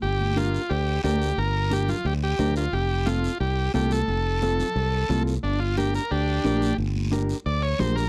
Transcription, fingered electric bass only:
\new Staff \with { instrumentName = "Fingered electric bass" } { \clef bass \time 4/4 \key g \minor \tempo 4 = 178 g,,2 d,4 d,4 | g,,2 d,4 d,4 | f,,2 c,4 c,4 | f,,2 c,4 c,4 |
g,,2 d,4 bes,,4 | g,,2 d,4 bes,,4 | }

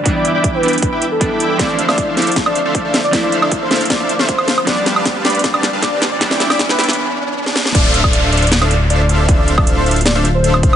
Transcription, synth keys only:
\new Staff \with { instrumentName = "Synth keys" } { \time 4/4 \key d \dorian \tempo 4 = 156 <e g b d'>4. <e g b d'>4. <e g b d'>4 | <f a c' e'>4. <f a c' e'>2~ <f a c' e'>8 | <f a c' e'>4. <f a c' e'>2~ <f a c' e'>8 | <f a b d'>4. <f a b d'>2~ <f a b d'>8 |
<e g b d'>4. <e g b d'>2~ <e g b d'>8 | r1 | r1 | }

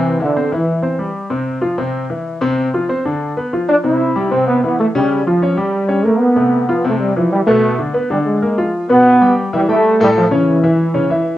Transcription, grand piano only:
\new Staff \with { instrumentName = "Grand piano" } { \time 4/4 \key c \major \tempo 4 = 190 <c c'>8 <e e'>8 <c' c''>8 <e e'>4 <c' c''>8 <g g'>4 | <c c'>4 <f f'>8 <c c'>4 <e e'>4 <c c'>8~ | <c c'>8 <f f'>8 <c' c''>8 <d d'>4 <b b'>8 <f f'>4 | <c c'>4 <g g'>8 <c c'>4 <e e'>4 <cis cis'>8~ |
<cis cis'>8 <eis eis'>8 <cis' cis''>8 <g g'>4 <des' des''>8 <bes bes'>4 | <c a>4 <f f'>8 <c c'>4 <e e'>4 <b, b>8~ | <b, b>8 <d d'>8 <b b'>8 <d d'>4 <bes bes'>8 <f f'>4 | <b, b b'>4 <g g' g''>4 <e e' e''>8 <g g' g''>4 <a, a a'>8~ |
<a, a a'>8 <cis cis' cis''>4 <e e' e''>4 <cis cis' cis''>8 <e e' e''>4 | }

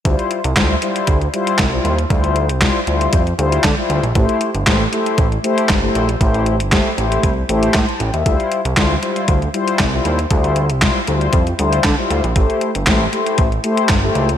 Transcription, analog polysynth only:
\new Staff \with { instrumentName = "Analog polysynth" } { \time 4/4 \key d \minor \tempo 4 = 117 << { r1 | r1 | r1 | r2. c'''16 a''16 g''16 e''16~ |
e''16 r2. r8. | r1 | r1 | } \\ { <g e' f' c''>8. r16 <g e' f' c''>16 r16 <g e' f' c''>8. r16 <g e' f' c''>8 r16 <g e' f' c''>8 r16 | <g e' f' c''>8. r16 <g e' f' c''>16 r16 <g e' f' c''>8. r16 <g e' f' c''>8 r16 <g e' f' c''>8 r16 | <a e' g' c''>8. r16 <a e' g' c''>16 r16 <a e' g' c''>8. r16 <a e' g' c''>8 r16 <a e' g' c''>8 r16 | <a e' g' c''>8. r16 <a e' g' c''>16 r16 <a e' g' c''>8. r16 <a e' g' c''>8 r4 |
<g e' f' c''>8. r16 <g e' f' c''>16 r16 <g e' f' c''>8. r16 <g e' f' c''>8 r16 <g e' f' c''>8 r16 | <g e' f' c''>8. r16 <g e' f' c''>16 r16 <g e' f' c''>8. r16 <g e' f' c''>8 r16 <g e' f' c''>8 r16 | <a e' g' c''>8. r16 <a e' g' c''>16 r16 <a e' g' c''>8. r16 <a e' g' c''>8 r16 <a e' g' c''>8 r16 | } >> }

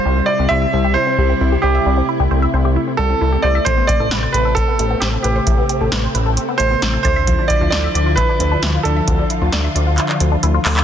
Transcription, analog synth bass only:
\new Staff \with { instrumentName = "Analog synth bass" } { \clef bass \time 4/4 \key c \major \tempo 4 = 133 c,8 r16 c,16 c,8 c,8. r16 c,8 c,8 c,8 | c,8 r16 c,16 c,8 c,8. r16 c,8 c,8 c,8 | a,,8 r16 a,,16 a,,8 a,,8. r16 a,,8 a,,8 a,,8 | a,,8 r16 a,,16 a,,8 a,,8. r16 a,,8 a,,8 d,8~ |
d,8 r16 d,16 d,8 d,8. r16 d,8 d,8 d,8 | d,8 r16 d,16 d,8 d,8. r16 d,8 d,8 d,8 | }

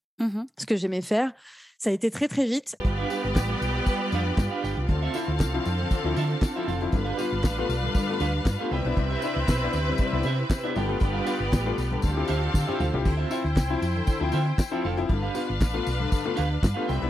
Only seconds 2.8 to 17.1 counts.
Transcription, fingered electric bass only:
\new Staff \with { instrumentName = "Fingered electric bass" } { \clef bass \time 4/4 \key g \mixolydian \tempo 4 = 118 g,,8 r16 g,,16 a,,8 b,,8 r8 f,8 g,16 r16 g,,16 c,16 | d,8 r16 d,16 c,8 f,8 r16 d,16 d8 r8 f,,8 | g,,8 r16 g,,16 a,,8 b,,8 r8 d,8 g,16 r16 c,16 b,,16 | c,8 r16 c,16 b,,8 d,8 r16 c,16 c8 r8 g,,8 |
g,,8 r16 g,,16 a,,8 b,,8 d,8 d,8 d16 r16 d,16 c,16 | d,8 r16 d,16 c,8 f,8 r16 d,16 d8 r8 f,,8 | g,,8 r16 g,,16 a,,8 b,,8 r8 d,8 g,16 r16 c,16 b,,16 | }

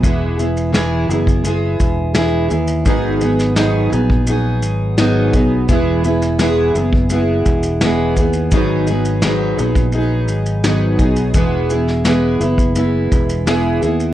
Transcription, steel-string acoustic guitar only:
\new Staff \with { instrumentName = "Steel-string acoustic guitar" } { \time 4/4 \key e \lydian \tempo 4 = 85 <e gis b e' gis'>8 <b e' gis'>8 <e gis b e' gis'>8 <b e' gis'>8 <gis b e' gis'>4 <e gis b e' gis'>8 <b e' gis'>8 | <gis, dis fis b dis' gis'>8 <fis b dis' gis'>8 <gis, dis fis b dis' gis'>8 <fis b dis' gis'>8 <fis b dis' gis'>4 <gis, dis fis b dis' gis'>8 <fis b dis' gis'>8 | <e gis b e' gis'>8 <b e' gis'>8 <e gis b e' gis'>8 <b e' gis'>8 <gis b e' gis'>4 <e gis b e' gis'>8 <b e' gis'>8 | <gis, dis fis b dis' gis'>8 <fis b dis' gis'>8 <gis, dis fis b dis' gis'>8 <fis b dis' gis'>8 <fis b dis' gis'>4 <gis, dis fis b dis' gis'>8 <fis b dis' gis'>8 |
<e gis b e' gis'>8 <b e' gis'>8 <e gis b e' gis'>8 <b e' gis'>8 <gis b e' gis'>4 <e gis b e' gis'>8 <b e' gis'>8 | }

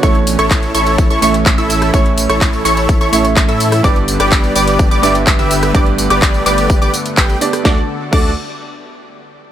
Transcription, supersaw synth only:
\new Staff \with { instrumentName = "Supersaw synth" } { \time 4/4 \key g \lydian \tempo 4 = 126 <e' a' cis''>16 r8 <e' a' cis''>8. <e' a' cis''>8. <e' a' cis''>16 <e' a' cis''>16 r8 <e' a' e''>8. | <e' a' cis''>16 r8 <e' a' cis''>8. <e' a' cis''>8. <e' a' cis''>16 <e' a' cis''>16 r8 <e' a' e''>8. | <g' b' d''>16 r8 <g' b' d''>8. <g' b' d''>8. <g' b' d''>16 <g' b' d''>16 r8 <g' b' e''>8. | <g' b' d''>16 r8 <g' b' d''>8. <g' b' d''>8. <g' b' d''>16 r8 <g' b' g''>8 r8 |
<fis' a' d''>16 r8. <fis' a' d''>8 r2 r8 | }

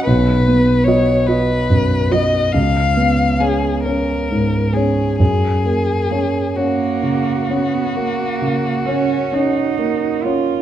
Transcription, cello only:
\new Staff \with { instrumentName = "Cello" } { \time 12/8 \key fis \major \tempo 4. = 44 r4 fis8 r4 fis8 r4 b8 r4 b8 | r4 ais8 ais4 b8 ais4 cis'8 dis'4 eis'8 | }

